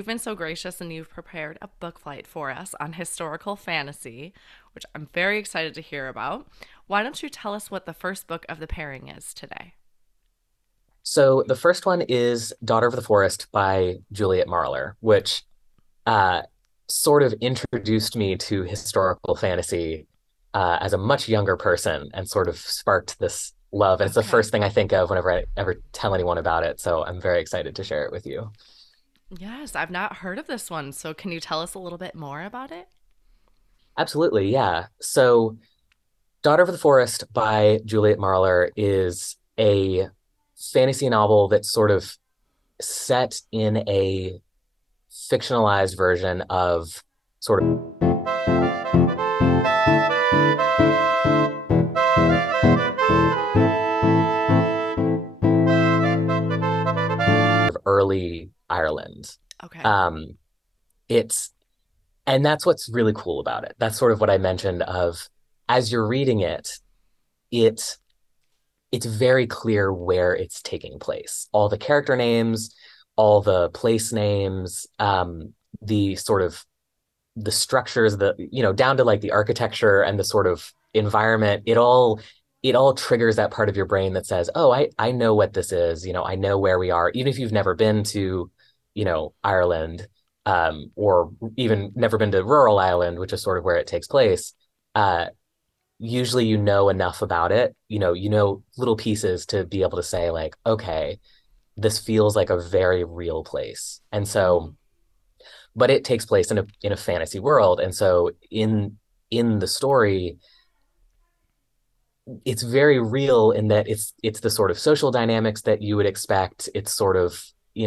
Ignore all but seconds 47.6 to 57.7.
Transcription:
Already playing: E2 B2 E3 G#3 B3 E4
48.01 F2 C3 F3 A3 C4 F4
48.26 C5 E5
48.47 F2 C3 F3 A3 C4 F4
48.61 D5 F5
48.84 C5 E5
48.93 F2 C3 F3 A3 C4 F4
49.07 B4 D5
49.17 A4 C5
49.40 F2 C3 F3 A3 C4 F4
49.64 E5 A5
49.86 D3 A3 D4 E4
50.09 B4 D5
50.32 D3 A3 D4 E4
50.58 C5 E5
50.79 D3 A3 D4 E4
51.25 D3 A3 D4 E4
51.69 E2 B2 E3 G#3 B3 E4
51.96 C5 E5
52.16 E2 B2 E3 G#3 B3 E4
52.29 D5 F5
52.51 C5 E5
52.63 E2 B2 E3 G#3 B3 E4
52.76 B4 D5
52.98 A4 C5
53.09 E2 B2 E3 G#3 B3 E4
53.31 B4
53.36 G#4
53.55 A2 E3 A3 C4 E4 A4
53.59 E4
54.02 A2 E3 A3 C4 E4
54.49 A2 E3 A3 C4 E4
54.97 A2 E3 A3 C4 E4
55.42 A2 E3 A3 C4 E4
55.66 C5 E5
56.03 D5 F5
56.28 C5 E5
56.50 B4 D5
56.62 A4 C5
56.86 C5 E5
56.96 B4 D5
57.09 A4 C5
57.19 D5 F5
57.27 A2 F3 A3 D4

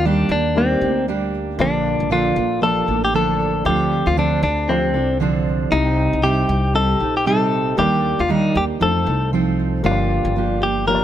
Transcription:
Already playing: D#2 A#3 D#4 G4 D5
0.05 D#3 G3 A#3 D4 G4
0.29 D#2 A#3 D4 G4
0.55 G3 A#3 C4 D4 D#4 G4 D5
0.81 D2 A#3 D4 G4
1.08 G3 A#3 D4 G4
1.58 A#1 A#2 D3 F3 A#3 D4 F4 A4 D5
2.00 A#1
2.10 A#2 D3 F3 A#3 D4 F4 A4
2.36 A#1 F3 A#3 D4 A4
2.61 F3 A#3 D4 F4 A4 D5
2.87 A1 F3 A#3 D4 A4
3.05 G4
3.14 D3 F3 A#3 D4 A4
3.64 D2 D3 F3 C4 D4 F4 G4 A4 D5
4.06 D2 F4
4.16 D3 F3 C4 D4 A4
4.43 D2 C4 D4 A4
4.68 F3 C4 D4 F4 A4 D5
4.94 C2 C4 D4 A4
5.20 D3 F3 C4 D4 A4
5.71 C2 C3 G3 C4 D#4 G4 D#5
6.13 C2
6.23 C3 G3 C4 D#4 G4
6.48 C2 C4 D#4 G4
6.74 G3 C4 D#4 G4 A4 D#5
7.00 A#1 C4 D#4 G4
7.17 G4
7.26 C3 G3 C4 D#4 G4 A4
7.77 D#2 D#3 G3 A#3 D4 D#4 G4 D5
8.19 D#2 F4
8.28 D#3 G3 A#3 D4 D#4 G4
8.54 D#2 A#3 D4 G4
8.80 F2 F3 A3 C4 D#4 F4 A4 C5
9.06 C2 C4 D#4 A4
9.33 F3 C4 D#4 A4
9.83 G1 G2 D3 F3 A#3 D4 F4 G4 C#5
9.91 D5
10.25 G1
10.36 F3 A#3 D4 G4
10.61 F3 A#3 D4 G4
10.86 F3 A#3 D4 F4 G4 A#4 C#5
10.95 D5

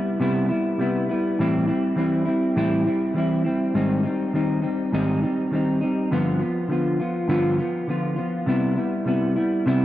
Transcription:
Already playing: G3 B3 E4
0.20 C3 G3 B3 E4
0.49 G3 B3 E4
0.78 C3 G3 B3 E4
1.09 G3 B3 E4
1.39 A2 E3 G3 C4 E4
1.67 G3 C4 E4
1.96 E3 G3 C4 E4
2.25 G3 C4 E4
2.56 A2 E3 G3 C4 E4
2.85 G3 C4 E4
3.14 E3 G3 C4 E4
3.45 G3 C4 E4
3.74 G#2 D#3 G3 C4 D#4
4.03 G3 C4 D#4
4.33 D#3 G3 C4 D#4
4.62 G3 C4 D#4
4.92 G#2 D#3 G3 C4 D#4
5.22 G3 C4 D#4
5.51 D#3 G3 C4 D#4
5.81 G3 C4 D#4
6.11 G2 D3 F3 B3 F4
6.39 F3 B3 F4
6.68 D3 F3 B3 F4
7.00 F3 B3 F4
7.28 G2 D3 F3 B3 F4
7.58 F3 B3 F4
7.87 D3 F3 B3 F4
8.16 F3 B3 F4
8.46 C3 G3 B3 E4
8.75 G3 B3 E4
9.05 C3 G3 B3 E4
9.36 G3 B3 E4
9.66 C3 G3 B3 E4

